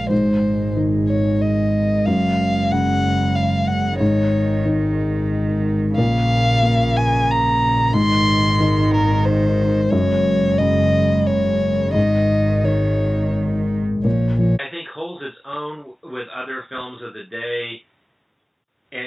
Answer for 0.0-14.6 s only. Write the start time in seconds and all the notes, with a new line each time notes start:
Already playing: A#1 A#2 F3
0.09 G#1 G#2 G#3 C5
0.76 D#3
1.08 C#5
1.41 D#5
2.06 F#1 F#2 F5
2.72 C#3 F#5
3.35 F5
3.67 F#5
3.98 G#1 G#2 D#3 C#5
4.65 D#3
5.96 A#1 A#2 C#3 F5
6.63 A#3
6.97 G#5
7.30 A#5
7.93 G#1 G#2 D#3 C6
8.60 D#3
8.94 A#4
9.25 C5
9.90 F#1 F#2 G#3 C#5
10.58 C#3 D#5
11.27 C#5
11.93 G#1 G#2 D#3 D#5
12.63 D#3 C#5
14.03 A#1 A#2 F3 C#5
14.37 F3 C#5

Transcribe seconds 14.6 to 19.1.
I think holds its own with other films of the day, and,